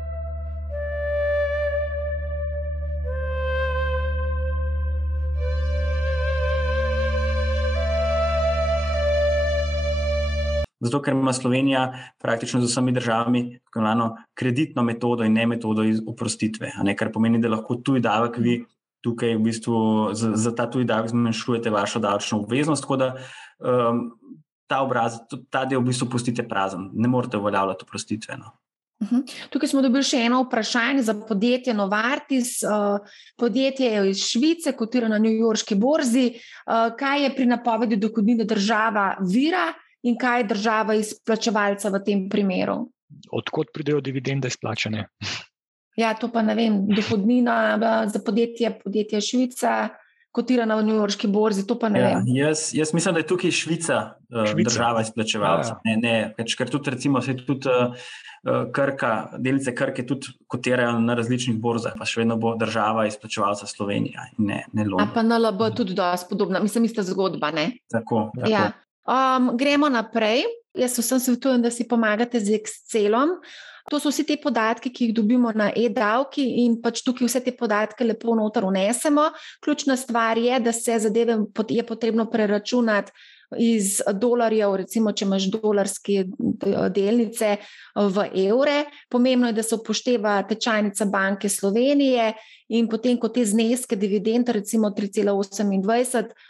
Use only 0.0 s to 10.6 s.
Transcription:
0, 0, Header, 1, 4, 480
1, 0, Start_track
1, 0, Tempo, 1176471
1, 289, Time_signature, 4, 2, 24, 8
1, 4343, End_track
2, 0, Start_track
2, 0, Title_t, "Shakuhachi"
2, 0, Program_c, 0, 77
2, 0, Note_on_c, 0, 76, 110
2, 48, Note_off_c, 0, 76, 0
2, 287, Note_on_c, 0, 74, 114
2, 992, Note_off_c, 0, 74, 0
2, 1243, Note_on_c, 0, 72, 118
2, 1949, Note_off_c, 0, 72, 0
2, 2201, Note_on_c, 0, 72, 101
2, 3162, Note_on_c, 0, 76, 120
2, 3168, Note_off_c, 0, 72, 0
2, 3647, Note_on_c, 0, 74, 102
2, 3653, Note_off_c, 0, 76, 0
2, 4018, Note_off_c, 0, 74, 0
2, 4119, Note_on_c, 0, 74, 103
2, 4343, Note_off_c, 0, 74, 0
2, 4343, End_track
3, 0, Start_track
3, 0, Title_t, "Violin section"
3, 0, Program_c, 1, 48
3, 2202, Note_on_c, 1, 74, 79
3, 4343, Note_off_c, 1, 74, 0
3, 4343, End_track
4, 0, Start_track
4, 0, Title_t, "Synth drone"
4, 0, Program_c, 2, 95
4, 0, Note_on_c, 2, 38, 81
4, 4343, Note_off_c, 2, 38, 0
4, 4343, End_track
0, 0, End_of_file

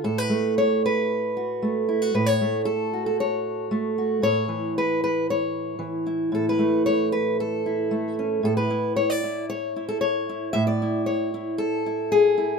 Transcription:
0, 0, Header, 1, 2, 480
1, 0, Start_track
1, 0, Key_signature, 3, "major"
1, 0, Tempo, 524934
1, 37, Time_signature, 4, 2, 24, 8
1, 11504, End_track
2, 0, Start_track
2, 0, Title_t, "Steel-string acoustic guitar"
2, 0, Program_c, 0, 25
2, 36, Note_on_c, 0, 45, 58
2, 41, Note_on_c, 0, 69, 78
2, 167, Note_off_c, 0, 69, 0
2, 167, Note_on_c, 0, 71, 93
2, 271, Note_on_c, 0, 57, 59
2, 523, Note_off_c, 0, 71, 0
2, 530, Note_on_c, 0, 73, 99
2, 764, Note_off_c, 0, 73, 0
2, 783, Note_on_c, 0, 71, 93
2, 1250, Note_on_c, 0, 66, 49
2, 1474, Note_off_c, 0, 57, 0
2, 1485, Note_on_c, 0, 57, 58
2, 1721, Note_off_c, 0, 66, 0
2, 1724, Note_on_c, 0, 64, 44
2, 1845, Note_off_c, 0, 64, 0
2, 1845, Note_on_c, 0, 66, 34
2, 1932, Note_off_c, 0, 57, 0
2, 1949, Note_off_c, 0, 71, 0
2, 1950, Note_off_c, 0, 45, 0
2, 1959, Note_on_c, 0, 45, 70
2, 1961, Note_off_c, 0, 66, 0
2, 1963, Note_on_c, 0, 71, 91
2, 2070, Note_off_c, 0, 71, 0
2, 2070, Note_on_c, 0, 73, 106
2, 2206, Note_on_c, 0, 57, 61
2, 2423, Note_off_c, 0, 73, 0
2, 2427, Note_on_c, 0, 69, 87
2, 2683, Note_on_c, 0, 66, 45
2, 2790, Note_off_c, 0, 69, 0
2, 2801, Note_on_c, 0, 69, 72
2, 2917, Note_off_c, 0, 69, 0
2, 2928, Note_on_c, 0, 73, 83
2, 3381, Note_off_c, 0, 57, 0
2, 3392, Note_on_c, 0, 57, 61
2, 3629, Note_off_c, 0, 66, 0
2, 3640, Note_on_c, 0, 66, 48
2, 3841, Note_off_c, 0, 57, 0
2, 3846, Note_off_c, 0, 66, 0
2, 3850, Note_off_c, 0, 45, 0
2, 3860, Note_off_c, 0, 73, 0
2, 3861, Note_on_c, 0, 45, 65
2, 3871, Note_on_c, 0, 73, 106
2, 4099, Note_on_c, 0, 52, 57
2, 4347, Note_off_c, 0, 73, 0
2, 4370, Note_on_c, 0, 71, 89
2, 4595, Note_off_c, 0, 71, 0
2, 4606, Note_on_c, 0, 71, 89
2, 4835, Note_off_c, 0, 71, 0
2, 4849, Note_on_c, 0, 73, 83
2, 5289, Note_off_c, 0, 52, 0
2, 5293, Note_on_c, 0, 52, 59
2, 5546, Note_on_c, 0, 64, 44
2, 5767, Note_off_c, 0, 45, 0
2, 5778, Note_on_c, 0, 45, 65
2, 5796, Note_off_c, 0, 73, 0
2, 5803, Note_on_c, 0, 69, 77
2, 5913, Note_off_c, 0, 69, 0
2, 5936, Note_on_c, 0, 71, 87
2, 6024, Note_on_c, 0, 57, 60
2, 6268, Note_off_c, 0, 71, 0
2, 6272, Note_on_c, 0, 73, 100
2, 6509, Note_off_c, 0, 73, 0
2, 6513, Note_on_c, 0, 71, 87
2, 6751, Note_off_c, 0, 71, 0
2, 6768, Note_on_c, 0, 69, 73
2, 7004, Note_off_c, 0, 64, 0
2, 7004, Note_on_c, 0, 64, 46
2, 7222, Note_off_c, 0, 57, 0
2, 7233, Note_on_c, 0, 57, 58
2, 7488, Note_on_c, 0, 61, 41
2, 7686, Note_off_c, 0, 57, 0
2, 7693, Note_off_c, 0, 61, 0
2, 7698, Note_off_c, 0, 45, 0
2, 7709, Note_on_c, 0, 45, 64
2, 7715, Note_off_c, 0, 69, 0
2, 7726, Note_on_c, 0, 69, 93
2, 7831, Note_off_c, 0, 69, 0
2, 7835, Note_on_c, 0, 71, 94
2, 7947, Note_off_c, 0, 64, 0
2, 7958, Note_on_c, 0, 64, 48
2, 8193, Note_off_c, 0, 71, 0
2, 8197, Note_on_c, 0, 73, 90
2, 8319, Note_off_c, 0, 73, 0
2, 8319, Note_on_c, 0, 74, 87
2, 8346, Note_off_c, 0, 52, 0
2, 8442, Note_off_c, 0, 64, 0
2, 8446, Note_on_c, 0, 64, 50
2, 8679, Note_off_c, 0, 74, 0
2, 8683, Note_on_c, 0, 73, 94
2, 8917, Note_off_c, 0, 64, 0
2, 8928, Note_on_c, 0, 64, 47
2, 9035, Note_off_c, 0, 73, 0
2, 9039, Note_on_c, 0, 69, 89
2, 9148, Note_off_c, 0, 69, 0
2, 9152, Note_on_c, 0, 73, 93
2, 9402, Note_off_c, 0, 64, 0
2, 9413, Note_on_c, 0, 64, 48
2, 9618, Note_off_c, 0, 64, 0
2, 9625, Note_off_c, 0, 73, 0
2, 9628, Note_off_c, 0, 45, 0
2, 9628, Note_on_c, 0, 76, 109
2, 9639, Note_on_c, 0, 45, 76
2, 9752, Note_off_c, 0, 76, 0
2, 9756, Note_on_c, 0, 74, 95
2, 9893, Note_on_c, 0, 64, 47
2, 10112, Note_off_c, 0, 74, 0
2, 10115, Note_on_c, 0, 73, 90
2, 10358, Note_off_c, 0, 64, 0
2, 10369, Note_on_c, 0, 64, 50
2, 10588, Note_off_c, 0, 73, 0
2, 10592, Note_on_c, 0, 69, 89
2, 10836, Note_off_c, 0, 64, 0
2, 10847, Note_on_c, 0, 64, 50
2, 11080, Note_on_c, 0, 68, 101
2, 11306, Note_off_c, 0, 64, 0
2, 11317, Note_on_c, 0, 64, 49
2, 11504, Note_off_c, 0, 45, 0
2, 11504, Note_off_c, 0, 64, 0
2, 11504, Note_off_c, 0, 68, 0
2, 11504, Note_off_c, 0, 69, 0
2, 11504, End_track
0, 0, End_of_file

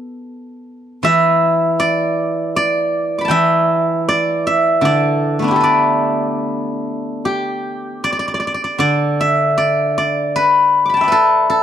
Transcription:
0, 0, Header, 1, 2, 480
1, 0, Start_track
1, 0, Tempo, 756620
1, 665, Time_signature, 4, 2, 24, 8
1, 3070, Tempo, 796813
1, 4990, Tempo, 777202
1, 5950, Tempo, 755668
1, 7250, End_track
2, 0, Start_track
2, 0, Title_t, "Guzheng"
2, 0, Program_c, 0, 107
2, 0, Note_on_c, 0, 69, 60
2, 150, Note_off_c, 0, 69, 0
2, 653, Note_on_c, 0, 52, 55
2, 663, Note_on_c, 0, 76, 83
2, 1139, Note_on_c, 0, 74, 81
2, 1624, Note_off_c, 0, 74, 0
2, 1627, Note_on_c, 0, 74, 83
2, 1755, Note_off_c, 0, 76, 0
2, 2020, Note_on_c, 0, 86, 36
2, 2036, Note_on_c, 0, 83, 40
2, 2060, Note_on_c, 0, 81, 42
2, 2081, Note_on_c, 0, 79, 48
2, 2082, Note_off_c, 0, 52, 0
2, 2090, Note_on_c, 0, 52, 52
2, 2099, Note_on_c, 0, 76, 79
2, 2589, Note_off_c, 0, 74, 0
2, 2592, Note_on_c, 0, 74, 78
2, 2793, Note_off_c, 0, 86, 0
2, 2832, Note_off_c, 0, 76, 0
2, 2834, Note_on_c, 0, 76, 72
2, 2892, Note_off_c, 0, 83, 0
2, 2979, Note_off_c, 0, 81, 0
2, 3053, Note_on_c, 0, 50, 48
2, 3067, Note_off_c, 0, 79, 0
2, 3074, Note_off_c, 0, 74, 0
2, 3077, Note_on_c, 0, 74, 73
2, 3403, Note_on_c, 0, 57, 29
2, 3421, Note_on_c, 0, 59, 28
2, 3431, Note_on_c, 0, 62, 28
2, 3455, Note_on_c, 0, 64, 33
2, 3474, Note_on_c, 0, 67, 36
2, 3503, Note_on_c, 0, 69, 38
2, 3531, Note_on_c, 0, 71, 40
2, 3533, Note_off_c, 0, 52, 0
2, 3547, Note_off_c, 0, 74, 0
2, 3550, Note_on_c, 0, 74, 62
2, 3883, Note_off_c, 0, 76, 0
2, 4509, Note_off_c, 0, 50, 0
2, 4521, Note_off_c, 0, 67, 0
2, 4523, Note_on_c, 0, 67, 59
2, 4662, Note_off_c, 0, 74, 0
2, 4763, Note_off_c, 0, 71, 0
2, 4825, Note_off_c, 0, 69, 0
2, 4997, Note_on_c, 0, 74, 74
2, 5027, Note_off_c, 0, 64, 0
2, 5048, Note_off_c, 0, 74, 0
2, 5051, Note_on_c, 0, 74, 51
2, 5089, Note_off_c, 0, 74, 0
2, 5092, Note_on_c, 0, 74, 53
2, 5121, Note_off_c, 0, 62, 0
2, 5142, Note_off_c, 0, 74, 0
2, 5145, Note_on_c, 0, 74, 42
2, 5182, Note_off_c, 0, 74, 0
2, 5184, Note_on_c, 0, 74, 49
2, 5216, Note_off_c, 0, 74, 0
2, 5219, Note_on_c, 0, 74, 40
2, 5262, Note_off_c, 0, 74, 0
2, 5264, Note_on_c, 0, 74, 46
2, 5296, Note_off_c, 0, 59, 0
2, 5307, Note_off_c, 0, 74, 0
2, 5309, Note_on_c, 0, 74, 42
2, 5366, Note_off_c, 0, 74, 0
2, 5369, Note_on_c, 0, 74, 47
2, 5417, Note_off_c, 0, 57, 0
2, 5458, Note_on_c, 0, 50, 45
2, 5464, Note_off_c, 0, 74, 0
2, 5466, Note_on_c, 0, 74, 77
2, 5718, Note_on_c, 0, 76, 67
2, 5945, Note_off_c, 0, 74, 0
2, 5947, Note_on_c, 0, 74, 68
2, 5966, Note_off_c, 0, 67, 0
2, 6200, Note_off_c, 0, 74, 0
2, 6202, Note_on_c, 0, 74, 70
2, 6443, Note_on_c, 0, 71, 74
2, 6760, Note_on_c, 0, 86, 29
2, 6785, Note_on_c, 0, 83, 29
2, 6805, Note_off_c, 0, 76, 0
2, 6812, Note_on_c, 0, 81, 37
2, 6830, Note_on_c, 0, 79, 35
2, 6858, Note_on_c, 0, 76, 40
2, 6871, Note_off_c, 0, 74, 0
2, 6874, Note_on_c, 0, 74, 38
2, 6898, Note_off_c, 0, 71, 0
2, 6900, Note_on_c, 0, 71, 44
2, 6907, Note_off_c, 0, 50, 0
2, 6927, Note_on_c, 0, 69, 71
2, 7165, Note_off_c, 0, 69, 0
2, 7167, Note_on_c, 0, 69, 66
2, 7250, Note_off_c, 0, 69, 0
2, 7250, Note_off_c, 0, 71, 0
2, 7250, Note_off_c, 0, 74, 0
2, 7250, Note_off_c, 0, 76, 0
2, 7250, Note_off_c, 0, 79, 0
2, 7250, Note_off_c, 0, 81, 0
2, 7250, Note_off_c, 0, 83, 0
2, 7250, Note_off_c, 0, 86, 0
2, 7250, End_track
0, 0, End_of_file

